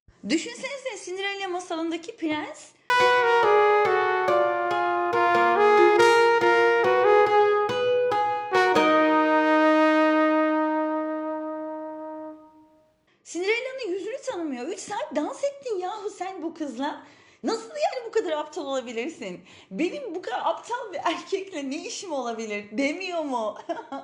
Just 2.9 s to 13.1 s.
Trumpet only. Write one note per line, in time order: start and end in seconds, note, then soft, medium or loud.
2.90 3.25 B4 loud
3.23 3.46 A#4 loud
3.44 3.88 G#4 loud
3.87 4.31 F#4 medium
4.30 5.12 F4 medium
5.13 5.58 F4 loud
5.57 5.98 G#4 loud
5.98 6.38 A#4 loud
6.41 6.86 A#4 loud
6.84 7.06 F#4 loud
7.05 7.26 G#4 loud
7.27 7.66 G#4 medium
8.52 8.73 F#4 loud
8.74 12.32 D#4 loud